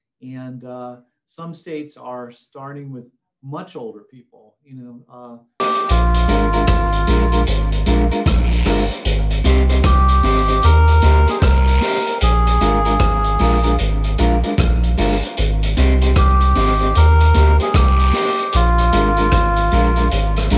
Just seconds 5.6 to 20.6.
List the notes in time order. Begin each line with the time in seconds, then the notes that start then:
Already playing: G4
5.75 closed hi-hat, cabasa
5.89 A#1 F4, closed hi-hat, cabasa
6.14 closed hi-hat
6.28 G#1 G#3 D4 F4 A#4, closed hi-hat, cabasa
6.53 G#3 D4 F4 A#4, closed hi-hat, cabasa
6.67 G#1, kick, cross-stick, closed hi-hat
6.92 closed hi-hat, cabasa
7.07 A#1 G#3 D4 F4 A#4, closed hi-hat, cabasa
7.32 G#3 D4 F4 A#4, closed hi-hat
7.46 G#1, closed hi-hat, cabasa
7.72 closed hi-hat
7.86 A#1 G#3 D4 F4 A#4, closed hi-hat, cabasa
8.11 G#3 D4 F4 A#4, closed hi-hat
8.26 A#1, kick, cross-stick, closed hi-hat, long guiro
8.51 closed hi-hat, cabasa
8.65 G1 G#3 D4 F4 A#4, cross-stick, open hi-hat, cabasa
8.91 closed hi-hat, cabasa
9.05 G#1, closed hi-hat, cabasa
9.30 closed hi-hat
9.44 C2 C4 D#4 G4 C5, closed hi-hat, cabasa
9.69 C4 D#4 G4 C5, closed hi-hat, cabasa
9.84 C2 G4, kick, cross-stick, closed hi-hat
10.08 closed hi-hat, cabasa
10.23 G#1 C4 D#4 G4 C5, open hi-hat, cabasa
10.48 C4 D#4 G4 C5, closed hi-hat
10.62 D#2 A#4, closed hi-hat, cabasa
10.88 closed hi-hat
11.02 D2 A#3 D#4 G4 C5, closed hi-hat, cabasa
11.27 A#3 D#4 G4 G#4 C5, closed hi-hat
11.39 C2 C5, kick, closed hi-hat, long guiro
11.43 A#4, cross-stick
11.67 closed hi-hat, cabasa
11.81 A#3 D#4 G4 C5, open hi-hat, cabasa
12.07 closed hi-hat, cabasa
12.21 A#1 G#4, closed hi-hat, cabasa
12.47 closed hi-hat
12.61 G#1 G#3 D4 F4 A#4, closed hi-hat, cabasa
12.85 G#3 D4 F4 A#4, closed hi-hat, cabasa
13.00 G#1, kick, cross-stick, closed hi-hat
13.24 closed hi-hat, cabasa
13.39 A#1 G#3 D4 F4 A#4, open hi-hat, cabasa
13.63 G#3 D4 F4 A#4, closed hi-hat
13.78 G#1, closed hi-hat, cabasa
14.04 closed hi-hat
14.18 A#1 G#3 D4 F4 A#4, closed hi-hat, cabasa
14.43 G#3 D4 F4 A#4, closed hi-hat
14.58 A#1, kick, cross-stick, closed hi-hat
14.83 closed hi-hat, cabasa
14.98 G1 G#3 D4 F4 A#4, open hi-hat, cabasa
15.23 closed hi-hat, cabasa
15.37 G#1, closed hi-hat, cabasa
15.63 closed hi-hat
15.77 C2 C4 D#4 G4 C5, closed hi-hat, cabasa
16.01 C4 D#4 G4 C5, closed hi-hat, cabasa
16.16 C2 G4, kick, cross-stick, closed hi-hat
16.41 closed hi-hat, cabasa
16.55 G#1 C4 D#4 G4 C5, open hi-hat, cabasa
16.80 C4 D#4 G4 C5, closed hi-hat
16.95 D#2 A#4, closed hi-hat, cabasa
17.20 closed hi-hat
17.34 D2 A#3 D#4 G4 C5, closed hi-hat, cabasa
17.60 A#3 D#4 G4 G#4 C5, closed hi-hat
17.74 C2 G4, kick, cross-stick, closed hi-hat, long guiro
17.99 closed hi-hat, cabasa
18.13 A#3 D#4 G4 C5, open hi-hat, cabasa
18.39 closed hi-hat, cabasa
18.53 A#1 F4, closed hi-hat, cabasa
18.78 closed hi-hat
18.93 G#1 G#3 D4 F4 A#4, closed hi-hat, cabasa
19.17 G#3 D4 F4 A#4, closed hi-hat, cabasa
19.32 G#1, kick, cross-stick, closed hi-hat
19.56 closed hi-hat, cabasa
19.71 A#1 G#3 D4 F4 A#4, closed hi-hat, cabasa
19.96 G#3 D4 F4 A#4, closed hi-hat
20.11 G#1, closed hi-hat, cabasa
20.36 cross-stick, closed hi-hat
20.50 A#1 G#3 D4 F4 A#4, closed hi-hat, cabasa